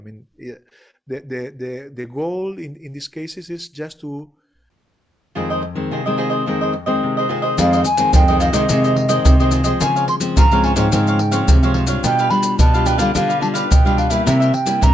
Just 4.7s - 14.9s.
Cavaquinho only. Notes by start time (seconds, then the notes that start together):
5.35 F4 G#4 C5 D#5
5.50 G#4 C5 D#5
5.62 muted cavaquinho stroke
5.91 F4 G#4 C5 D#5
6.06 G#4 C5 D#5
6.17 F4 G#4 C5 D#5
6.30 G#4 C5 D#5
6.46 F4 G#4 C5 D#5
6.61 G#4 C5 D#5
6.73 muted cavaquinho stroke
6.86 G#4 C5 D#5
7.17 G#4 C5 D#5
7.29 F4 G#4 C5 D#5
7.42 G#4 C5 D#5
7.58 F4 G#4 C5 D#5
7.73 G#4 C5 D#5
7.86 muted cavaquinho stroke
8.14 F4 G#4 C5 D#5
8.28 G#4 C5 D#5
8.40 F4 G#4 C5 D#5
8.53 G#4 C5 D#5
8.70 F4 G#4 C5 D#5
8.84 G#4 C5 D#5
8.97 muted cavaquinho stroke
9.09 G#4 C5 D#5
9.40 G#4 C5 D#5
9.52 F4 G#4 C5 D#5
9.64 G#4 C5 D#5
9.80 F4 C5 C#5 F5
9.96 C5 C#5 F5
10.08 muted cavaquinho stroke
10.37 F4 C5 C#5 F5
10.52 C5 C#5 F5
10.64 F4 C5 C#5 F5
10.76 C5 C#5 F5
10.93 F4 C5 C#5 F5
11.08 C5 C#5 F5
11.19 muted cavaquinho stroke
11.31 C5 C#5 F5
11.63 C5 C#5 F5
11.75 F4 C5 C#5 F5
11.88 C5 C#5 F5
12.04 D4 G4 B4 F5
12.19 G4 B4 F5
12.31 muted cavaquinho stroke
12.60 D4 G4 B4 F5
12.74 G4 B4 F5
12.86 D4 G4 B4 F5
12.98 G4 B4 F5
13.14 D4 G4 B4 F5
13.29 G4 B4 F5
13.41 muted cavaquinho stroke
13.54 G4 B4 F5
13.86 G4 B4 F5
13.97 D4 G4 B4 F5
14.10 G4 B4 F5
14.26 E4 A#4 C5 E5
14.40 A#4 C5 E5
14.53 muted cavaquinho stroke
14.81 E4 A#4 C5 E5